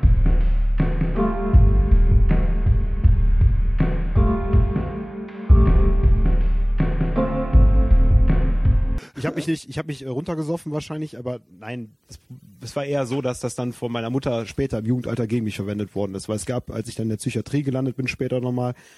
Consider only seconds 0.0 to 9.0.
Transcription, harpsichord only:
X:1
M:4/4
L:1/16
Q:"Swing 16ths" 1/4=80
K:F
V:1 name="Harpsichord"
z6 [G,A,F]8- [G,A,F]2- | [G,A,F]6 [G,A,F]6- [G,A,F] [G,A,G]3 | z6 [D,A,CF]8- [D,A,CF]2 |]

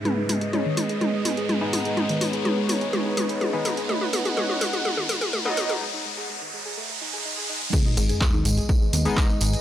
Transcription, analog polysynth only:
X:1
M:4/4
L:1/16
Q:1/4=125
K:G#m
V:1 name="Analog polysynth"
z12 z [G,B,D]3- | [G,B,D]12- [G,B,D] [G,B,D]3 | z12 z [F,B,D]3 | z16 |
z8 z3 [G,B,D]2 z3 |]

